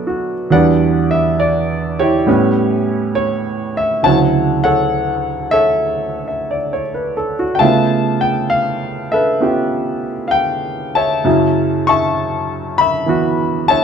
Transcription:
0.00 0.50 B2 soft
0.00 0.51 F#3 soft
0.00 0.51 A3 soft
0.00 0.52 B3 soft
0.00 0.50 D4 soft
0.00 0.52 E4 soft
0.00 0.07 F#4 soft
0.00 0.53 A4 soft
0.00 0.52 B4 soft
0.00 0.51 D5 medium
0.07 0.69 F#4 soft
0.50 2.27 E2 medium
0.50 2.28 E3 soft
0.50 2.26 G3 soft
0.50 2.28 D4 medium
0.50 2.24 B4 medium
0.50 1.38 D5 medium
0.50 0.66 F#5 medium
1.11 1.37 E5 medium
1.40 2.02 D5 medium
1.99 3.73 E4 medium
1.99 3.73 G4 medium
1.99 3.12 C#5 medium
2.26 4.04 A2 medium
2.26 4.04 G3 medium
2.26 4.05 B3 soft
2.26 4.05 C#4 medium
3.15 3.78 C#5 medium
3.77 4.06 E5 medium
4.03 7.60 D2 soft
4.03 7.58 C#3 soft
4.03 7.62 F#3 soft
4.03 4.63 C#5 medium
4.03 4.62 F#5 medium
4.03 4.17 A5 medium
4.08 7.63 E4 soft
4.64 5.52 A4 medium
4.64 5.51 C#5 medium
4.64 5.55 F#5 medium
5.51 7.15 A4 medium
5.51 6.72 C#5 medium
5.51 6.26 E5 medium
6.28 6.55 E5 soft
6.51 6.82 D5 soft
6.73 7.15 C#5 soft
6.94 7.33 B4 soft
7.17 7.44 A4 soft
7.39 7.70 F#4 soft
7.55 7.60 G5 medium
7.59 11.24 C#3 soft
7.59 11.25 A3 soft
7.59 9.39 B3 soft
7.59 9.10 E5 medium
7.59 8.48 F5 medium
7.59 8.17 A5 medium
7.64 9.40 F4 soft
8.21 8.51 G5 medium
8.50 8.64 F5 medium
9.12 10.92 A4 medium
9.12 10.93 B4 medium
9.12 10.32 E5 medium
9.40 11.25 B3 soft
9.40 11.25 C#4 soft
9.40 11.26 F4 soft
9.40 11.26 G4 soft
10.28 10.33 F5 medium
10.28 10.91 G5 medium
10.95 12.75 C#5 medium
10.95 11.87 E5 medium
10.95 11.83 A5 medium
11.24 13.84 F#2 medium
11.24 13.84 C#3 soft
11.24 13.84 F#3 soft
11.24 13.84 E4 medium
11.87 12.79 E5 medium
11.87 13.66 A5 medium
11.87 12.74 C#6 medium
12.78 13.69 E5 medium
12.78 13.72 B5 medium
13.06 13.84 E3 soft
13.06 13.84 B3 soft
13.06 13.84 F#4 soft
13.68 13.84 C#5 medium
13.68 13.84 E5 medium
13.68 13.84 A5 medium

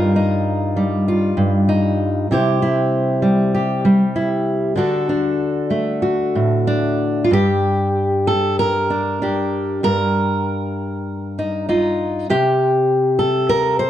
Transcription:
0.00 1.36 G2 medium
0.00 0.76 G3 soft
0.00 0.15 D#4 soft
0.00 1.07 F4 soft
0.00 2.29 A#4 medium
0.16 1.67 D#4 soft
0.76 3.21 G3 medium
1.08 2.27 F4 medium
1.37 2.30 G2 medium
1.69 2.27 D#4 medium
2.31 4.73 C3 medium
2.31 2.61 E4 soft
2.31 3.53 G4 medium
2.31 4.75 C5 medium
2.62 4.14 E4 medium
3.22 3.84 G3 medium
3.54 4.74 G4 medium
3.85 4.73 G3 medium
4.16 4.73 E4 medium
4.76 7.30 D3 medium
4.76 5.08 D4 soft
4.76 6.01 F#4 soft
4.76 7.32 A4 medium
5.09 6.66 D4 soft
5.70 7.27 A3 soft
6.02 7.24 F#4 soft
6.35 7.28 A2 medium
6.67 7.28 D4 medium
7.24 7.31 F4 medium
7.31 9.82 G2 medium
7.31 8.90 G4 medium
8.27 8.58 A4 medium
8.59 9.83 A#4 medium
8.90 9.21 D4 soft
9.22 9.80 D4 soft
9.22 11.69 G4 soft
9.83 12.29 G2 medium
9.83 12.30 A#4 medium
11.39 11.68 D#4 soft
11.69 12.26 D#4 soft
11.69 12.26 F4 soft
12.30 13.90 C3 medium
12.30 13.84 G4 medium
13.19 13.90 A4 medium
13.49 13.79 A#4 medium
13.79 13.90 C5 medium

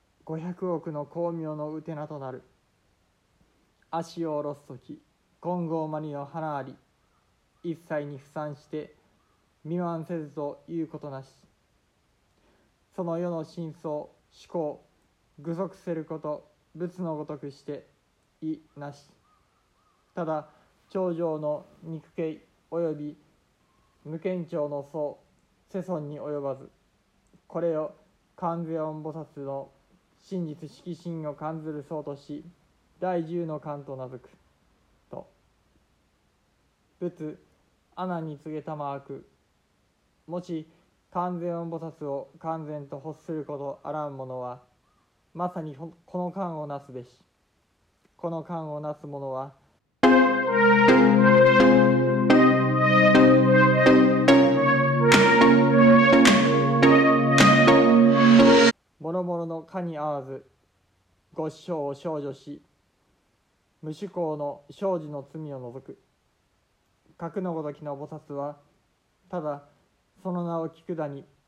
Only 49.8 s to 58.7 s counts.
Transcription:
50.03 54.24 C3 medium
50.03 52.28 G#3 medium
50.03 50.53 C4 medium
50.03 52.28 F4 medium
50.03 50.54 F4 medium
50.03 50.54 G#4 medium
50.03 50.17 C5 loud
50.03 54.24 C5 medium
50.03 50.54 C5 medium
50.47 50.86 A#4 medium
50.88 51.31 C4 medium
50.88 51.31 F4 medium
50.88 51.31 G#4 medium
50.88 51.31 C5 medium
51.17 51.41 C5 medium
51.45 51.58 C5 medium
51.60 52.01 C4 medium
51.60 52.01 F4 medium
51.60 52.01 G#4 medium
51.60 52.01 C5 medium
52.30 54.26 G3 medium
52.30 52.80 C4 medium
52.30 54.26 D#4 medium
52.30 52.80 D#4 medium
52.30 52.80 G4 medium
52.30 52.80 C5 medium
52.30 52.43 D#5 loud
52.73 53.12 D#5 medium
53.15 53.57 C4 medium
53.15 53.57 D#4 medium
53.15 53.57 G4 medium
53.15 53.57 C5 medium
53.43 53.68 C5 medium
53.72 53.85 D#5 medium
53.86 54.27 C4 medium
53.86 54.27 D#4 medium
53.86 54.27 G4 medium
53.86 54.27 C5 medium
54.28 58.71 C#3 medium
54.28 58.71 A#3 medium
54.28 55.19 C#4 loud
54.28 55.19 F4 medium
54.28 58.71 F4 medium
54.28 55.19 A#4 medium
54.28 58.71 C#5 medium
54.28 55.19 C#5 loud
54.56 54.69 C#5 loud
55.00 55.39 A#4 medium
55.13 snare medium
55.13 clap loud
55.41 55.83 C#4 medium
55.41 55.83 F4 medium
55.41 55.84 A#4 medium
55.41 55.84 C#5 medium
55.69 55.94 C#5 medium
55.98 56.11 C#5 medium
56.13 56.53 C#4 medium
56.13 56.53 F4 medium
56.13 56.54 A#4 medium
56.13 56.54 C#5 medium
56.26 snare medium
56.26 clap loud
56.83 57.33 C#4 medium
56.83 57.33 F4 medium
56.83 57.33 A#4 medium
56.83 57.33 C#5 medium
56.83 56.96 D#5 loud
57.26 57.65 D#5 medium
57.39 snare medium
57.39 clap loud
57.67 58.10 C#4 medium
57.67 58.10 F4 medium
57.67 58.10 A#4 medium
57.67 58.10 C#5 medium
57.96 reverse cymbal medium
58.11 58.23 C#5 medium
58.39 58.71 C#4 medium
58.39 58.71 F4 medium
58.39 58.71 A#4 medium
58.39 58.51 A#4 medium
58.39 58.71 C#5 medium
58.53 58.66 A#4 medium

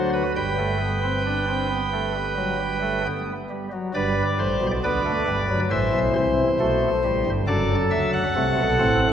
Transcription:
0.00 0.23 D2 medium
0.00 0.22 D3 medium
0.00 0.23 F#3 medium
0.00 0.22 F#4 medium
0.13 0.32 B4 medium
0.36 3.06 G1 medium
0.36 3.06 G2 medium
0.36 0.55 G3 medium
0.36 3.06 B4 medium
0.36 3.06 G5 medium
0.58 0.77 A3 medium
0.80 0.99 B3 medium
1.03 1.22 C4 medium
1.26 1.45 D4 medium
1.48 1.67 C4 medium
1.70 1.89 B3 medium
1.93 2.12 A3 soft
2.15 2.34 G3 medium
2.37 2.56 F#3 soft
2.59 2.79 G3 medium
2.82 3.01 A3 medium
3.04 3.32 B3 medium
3.50 3.69 G3 medium
3.72 3.92 F#3 soft
3.94 4.22 G1 medium
3.94 4.22 G2 medium
3.94 4.71 G3 medium
3.94 4.22 B4 medium
3.94 4.71 D5 medium
4.39 4.58 A1 medium
4.39 4.58 A2 medium
4.39 4.66 C5 medium
4.61 4.81 B1 medium
4.61 4.80 B2 medium
4.84 5.11 D2 medium
4.84 5.11 D3 medium
4.84 5.03 B3 medium
4.84 5.59 B4 medium
4.84 5.59 D5 medium
5.05 5.24 A3 medium
5.27 5.55 G1 medium
5.27 5.55 G2 medium
5.27 5.46 G3 medium
5.49 5.68 F#3 medium
5.70 5.90 A1 medium
5.70 5.90 A2 medium
5.70 6.47 E3 medium
5.70 6.13 C5 medium
5.70 5.98 E5 medium
5.92 6.12 B1 medium
5.92 6.12 B2 medium
6.15 6.43 C2 medium
6.15 6.43 C3 medium
6.15 7.30 C5 medium
6.60 6.87 B1 medium
6.60 6.87 B2 medium
6.60 6.87 A3 medium
7.04 7.23 A1 medium
7.04 7.23 A2 medium
7.04 7.32 G3 medium
7.26 7.45 G1 medium
7.26 7.45 G2 medium
7.47 7.75 F#1 medium
7.47 7.75 F#2 medium
7.47 8.23 F#3 medium
7.47 8.99 A4 medium
7.47 7.75 D5 medium
7.91 8.19 D2 medium
7.91 8.19 D3 medium
7.91 8.10 E5 medium
8.13 9.09 F#5 medium
8.35 8.55 C2 medium
8.35 8.55 C3 medium
8.35 8.63 A3 medium
8.58 8.77 B1 medium
8.58 8.77 B2 medium
8.79 9.07 A1 medium
8.79 9.07 A2 medium
8.79 9.07 C4 medium

